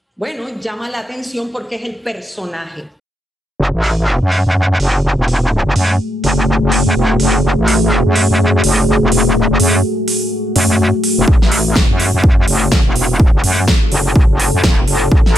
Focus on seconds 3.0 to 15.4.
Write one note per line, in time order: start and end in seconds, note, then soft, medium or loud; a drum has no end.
3.59 3.72 F#1 loud
3.59 15.37 A3 medium
3.59 15.37 F#4 medium
3.59 11.24 G#4 medium
3.74 4.20 A1 medium
3.84 open hi-hat loud
4.22 4.44 F#2 medium
4.32 open hi-hat medium
4.46 4.78 F#2 loud
4.80 5.02 F#1 loud
4.80 open hi-hat loud
5.04 5.16 F#1 medium
5.18 5.64 E1 loud
5.28 open hi-hat medium
5.66 5.74 F#1 medium
5.76 5.98 F#2 medium
5.76 open hi-hat loud
6.24 6.60 F#1 medium
6.24 open hi-hat medium
6.62 6.84 F#1 medium
6.72 open hi-hat loud
6.86 6.94 F#2 medium
6.96 7.18 E1 medium
7.20 7.42 F#1 loud
7.20 open hi-hat medium
7.44 7.56 F#1 medium
7.58 8.04 A1 medium
7.68 open hi-hat loud
8.06 8.28 F#2 medium
8.16 open hi-hat medium
8.30 8.62 F#2 loud
8.64 8.86 F#1 medium
8.64 open hi-hat loud
8.88 9.00 F#1 medium
9.02 9.48 E1 loud
9.12 open hi-hat medium
9.50 9.58 F#1 medium
9.60 9.82 F#2 medium
9.60 open hi-hat loud
10.08 open hi-hat medium
10.56 10.92 F#2 medium
10.56 open hi-hat loud
11.04 open hi-hat medium
11.18 11.26 E1 medium
11.28 11.40 F#1 medium
11.28 15.37 A4 medium
11.28 kick loud
11.42 11.88 A1 medium
11.42 snare soft
11.52 open hi-hat loud
11.76 kick loud
11.76 snare loud
11.90 12.12 F#2 medium
12.00 open hi-hat medium
12.14 12.46 F#2 medium
12.24 kick loud
12.48 12.70 F#1 loud
12.48 open hi-hat loud
12.72 12.84 F#1 loud
12.72 kick loud
12.72 snare loud
12.86 13.32 E1 loud
12.96 open hi-hat medium
13.20 kick loud
13.34 13.42 F#1 medium
13.44 13.66 F#2 medium
13.44 open hi-hat loud
13.68 kick loud
13.68 snare loud
13.92 14.28 F#1 medium
13.92 open hi-hat medium
14.16 kick loud
14.30 14.52 F#1 medium
14.40 open hi-hat loud
14.54 14.62 F#2 medium
14.64 14.86 E1 loud
14.64 kick loud
14.64 snare loud
14.88 15.10 F#1 medium
14.88 open hi-hat medium
15.12 15.24 F#1 loud
15.12 kick loud
15.26 15.37 A1 medium
15.26 snare soft